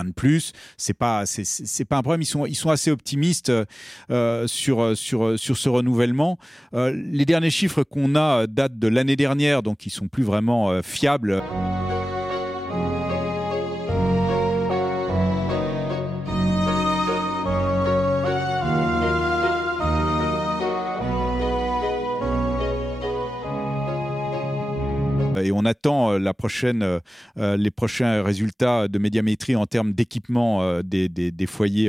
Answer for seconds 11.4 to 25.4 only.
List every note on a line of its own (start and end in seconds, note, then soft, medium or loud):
11.40 12.71 F#3 soft
11.40 11.50 B3 soft
11.40 11.51 D#4 medium
11.40 12.09 F#4 soft
11.40 11.50 D#5 medium
11.48 11.82 F#1 medium
11.48 12.71 F#2 medium
11.48 11.82 F#2 medium
11.48 12.53 F#3 medium
11.48 12.69 F#4 medium
11.48 12.72 F#4 medium
11.48 12.70 F#5 medium
11.68 12.49 A#3 soft
11.88 12.30 C#4 soft
11.88 12.04 F#4 medium
11.88 12.04 A#4 medium
11.88 11.97 A#4 soft
11.88 11.97 C#5 soft
11.88 11.98 F#5 medium
12.10 12.71 F#4 medium
12.30 13.08 C#4 medium
12.30 12.45 F#4 medium
12.30 12.38 A#4 medium
12.30 12.45 A#4 medium
12.30 12.38 C#5 medium
12.30 12.39 F#5 soft
12.51 12.71 A#3 soft
12.69 13.02 F1 medium
12.69 13.02 F2 medium
12.69 13.91 F2 medium
12.69 13.61 G#3 medium
12.69 13.87 G#4 medium
12.69 13.63 G#4 medium
12.69 13.61 G#5 medium
12.88 13.69 G#3 medium
13.09 13.49 C#4 soft
13.09 13.24 F4 medium
13.09 13.17 G#4 medium
13.09 13.17 C#5 medium
13.09 13.24 C#5 medium
13.09 13.18 C#5 medium
13.29 14.49 C#5 medium
13.50 14.27 C#4 medium
13.50 13.64 F4 medium
13.50 13.59 G#4 medium
13.50 13.58 C#5 medium
13.50 13.59 C#5 medium
13.50 13.65 C#5 medium
13.70 13.90 G#3 soft
13.88 14.22 F#1 medium
13.88 15.08 F#2 medium
13.88 14.46 F#2 medium
13.88 14.22 F#2 medium
13.88 14.72 A#3 loud
13.88 14.72 A#4 medium
13.88 14.70 A#4 medium
13.88 14.71 A#5 medium
14.08 14.89 F#3 medium
14.28 14.69 C#4 medium
14.28 14.36 F#4 medium
14.28 14.45 F#4 medium
14.28 14.36 C#5 medium
14.28 14.44 C#5 medium
14.28 14.38 C#5 medium
14.50 15.67 C#5 medium
14.69 15.08 F#3 medium
14.69 15.47 C#4 medium
14.69 14.84 F#4 medium
14.69 15.11 F#4 medium
14.69 14.78 F#4 medium
14.69 15.09 F#4 medium
14.69 14.83 C#5 medium
14.69 14.78 C#5 medium
14.69 14.79 C#5 medium
14.69 15.09 F#5 medium
14.90 16.07 F#3 medium
15.09 15.42 F#1 medium
15.09 16.26 F#2 medium
15.09 15.42 F#2 medium
15.09 15.51 E3 medium
15.09 15.49 E4 medium
15.09 15.50 E5 medium
15.28 16.29 C#3 medium
15.48 15.90 D#3 medium
15.48 15.87 C#4 medium
15.48 15.89 D#4 medium
15.48 15.90 D#4 medium
15.48 15.63 F#4 medium
15.48 15.57 F#4 medium
15.48 15.56 C#5 medium
15.48 15.63 C#5 medium
15.48 15.57 C#5 medium
15.48 15.90 D#5 medium
15.69 18.64 C#5 medium
15.88 16.64 C#4 medium
15.88 16.03 F#4 medium
15.88 15.98 F#4 medium
15.88 16.03 C#5 medium
15.88 15.98 C#5 medium
16.08 16.44 F#3 soft
16.27 16.59 F#1 medium
16.27 17.44 F#2 medium
16.27 16.59 F#2 medium
16.27 17.47 D#4 loud
16.27 17.41 D#5 loud
16.27 17.41 D#6 loud
16.45 17.25 F#3 medium
16.65 17.05 C#4 medium
16.65 16.74 F#4 medium
16.65 16.81 F#4 medium
16.65 16.74 A#4 medium
16.65 16.81 A#4 medium
16.65 16.75 C#5 medium
16.86 18.03 A#4 medium
17.06 17.83 C#4 medium
17.06 17.15 F#4 medium
17.06 17.21 F#4 medium
17.06 17.15 A#4 medium
17.06 17.21 A#4 medium
17.06 17.15 C#5 medium
17.26 18.43 F#3 soft
17.45 17.77 F#1 medium
17.45 18.64 F#2 medium
17.45 17.78 F#2 medium
17.45 18.26 C#4 medium
17.45 18.26 C#5 medium
17.45 18.24 C#5 medium
17.45 18.26 C#6 medium
17.64 18.64 C#3 medium
17.83 18.24 C#4 medium
17.83 17.99 F#4 medium
17.83 17.93 F#4 medium
17.83 17.98 A#4 medium
17.83 17.93 A#4 medium
17.83 17.93 C#5 medium
18.05 19.01 A#4 medium
18.23 18.64 C#4 medium
18.23 18.37 F#4 medium
18.23 18.63 F#4 loud
18.23 18.34 F#4 medium
18.23 18.37 A#4 medium
18.23 18.34 A#4 medium
18.23 18.33 C#5 medium
18.23 18.64 F#5 medium
18.23 18.63 F#5 medium
18.23 18.63 F#6 medium
18.44 19.97 F#3 medium
18.61 18.94 D#2 medium
18.61 18.95 D#2 medium
18.61 19.79 D#3 medium
18.61 19.79 F4 loud
18.61 19.82 F5 medium
18.61 19.79 F5 medium
18.61 19.82 F6 loud
18.82 19.60 D#4 medium
19.00 19.15 F#4 medium
19.00 19.10 F#4 medium
19.00 19.15 A#4 medium
19.00 19.41 A#4 medium
19.00 19.10 A#4 medium
19.00 19.09 D#5 medium
19.22 20.39 F#4 medium
19.42 19.50 F#4 medium
19.42 19.57 F#4 medium
19.42 20.18 A#4 medium
19.42 19.50 A#4 medium
19.42 19.56 A#4 medium
19.42 19.50 D#5 medium
19.61 20.79 D#4 medium
19.80 20.13 D#2 medium
19.80 21.02 D#3 medium
19.80 20.62 D#4 loud
19.80 20.62 D#5 medium
19.80 20.59 D#5 medium
19.80 20.62 D#6 medium
19.99 21.02 F#3 medium
20.18 20.34 F#4 medium
20.18 20.28 F#4 medium
20.18 20.34 A#4 medium
20.18 20.59 A#4 medium
20.18 20.28 A#4 medium
20.18 20.27 D#5 medium
20.40 21.02 F#4 medium
20.60 21.02 F#3 medium
20.60 20.75 F#4 medium
20.60 21.01 F#4 medium
20.60 20.69 F#4 medium
20.60 21.02 F#4 medium
20.60 20.75 A#4 medium
20.60 21.02 A#4 medium
20.60 20.69 A#4 medium
20.60 20.68 D#5 medium
20.60 21.03 F#5 medium
20.81 21.39 D#4 soft
20.99 21.34 B1 medium
20.99 21.34 B2 medium
20.99 22.20 B2 medium
20.99 22.04 B3 medium
20.99 22.18 B4 medium
20.99 22.21 B4 loud
20.99 22.22 B5 medium
21.20 22.01 G#3 medium
21.40 21.80 D#4 soft
21.40 21.48 G#4 medium
21.40 21.55 G#4 medium
21.40 21.55 B4 medium
21.40 21.48 D#5 medium
21.61 22.80 G#4 medium
21.81 22.59 D#4 soft
21.81 21.89 G#4 medium
21.81 21.97 G#4 medium
21.81 21.97 B4 medium
21.81 21.91 D#5 medium
22.02 23.22 G#3 soft
22.20 22.53 B1 medium
22.20 23.46 B2 medium
22.20 22.53 B2 medium
22.20 22.72 C#4 medium
22.20 23.00 C#5 medium
22.20 22.72 C#5 medium
22.20 22.72 C#6 medium
22.41 23.46 B3 soft
22.58 23.01 D#4 soft
22.58 22.74 G#4 medium
22.58 22.68 G#4 medium
22.58 22.74 B4 medium
22.58 22.68 D#5 medium
22.81 24.09 G#4 medium
23.01 23.41 B3 medium
23.01 23.46 D#4 soft
23.01 23.10 G#4 medium
23.01 23.17 G#4 soft
23.01 23.44 B4 medium
23.01 23.45 B4 medium
23.01 23.17 B4 soft
23.01 23.10 D#5 soft
23.01 23.41 B5 medium
23.23 23.64 G#3 soft
23.42 23.80 C#2 medium
23.42 24.74 C#3 medium
23.42 23.80 C#3 medium
23.42 23.51 C#3 soft
23.42 25.35 G#3 medium
23.42 25.35 G#4 medium
23.42 25.35 G#5 medium
23.52 23.58 C#3 soft
23.65 23.74 C#3 soft
23.65 24.53 G#3 soft
23.75 23.82 C#3 soft
23.86 24.02 F4 soft
23.86 23.95 F4 soft
23.86 24.32 F4 soft
23.86 23.95 G#4 soft
23.86 24.02 C#5 medium
23.86 23.95 C#5 soft
23.92 24.00 C#3 soft
24.01 24.08 C#3 soft
24.09 24.16 C#3 soft
24.09 25.35 G#4 soft
24.18 24.25 C#3 soft
24.26 24.34 C#3 soft
24.32 24.42 C#3 soft
24.32 24.40 F4 medium
24.32 24.48 F4 soft
24.32 25.17 F4 soft
24.32 24.40 G#4 soft
24.32 24.48 C#5 soft
24.32 24.41 C#5 soft
24.43 24.51 C#3 medium
24.52 24.59 C#3 soft
24.52 25.35 G#3 soft
24.60 24.67 C#3 medium
24.68 24.74 C#3 soft
24.75 25.11 C#2 medium
24.75 24.81 C#3 soft
24.75 25.35 C#3 medium
24.75 25.11 C#3 medium
24.82 24.89 C#3 medium
24.90 24.97 C#3 medium
24.96 25.05 C#3 medium
24.96 25.35 C#4 soft
25.07 25.14 C#3 medium
25.15 25.22 C#3 medium
25.15 25.32 F4 soft
25.15 25.26 F4 soft
25.15 25.35 F4 soft
25.15 25.26 G#4 soft
25.15 25.33 C#5 soft
25.15 25.27 C#5 medium
25.23 25.30 C#3 medium
25.31 25.35 C#3 medium